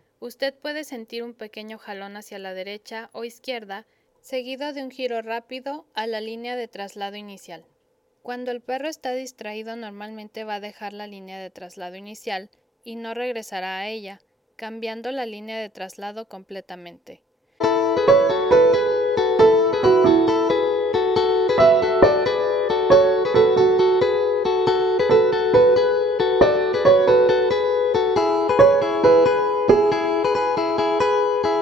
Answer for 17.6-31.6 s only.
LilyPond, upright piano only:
\new Staff \with { instrumentName = "Upright piano" } { \time 4/4 \key a \major \tempo 4 = 137 r4 cis''4 b'2 | a'4 fis'8 e'4 r4. | r4 e''4 d''2 | cis''4 a'8 fis'4 r4. |
r4 a'4 b'2 | d''4 cis''8 b'2 r8 | r4 cis''4 b'4. gis'8~ | gis'2. r4 | }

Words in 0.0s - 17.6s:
usted puede sentir un pequeño jalón hacia la derecha o izquierda, seguido de un giro rápido a la línea de traslado inicial. Cuando el perro está distraído normalmente va a dejar la línea de traslado inicial y no regresará a ella, cambiando la línea de traslado completamente.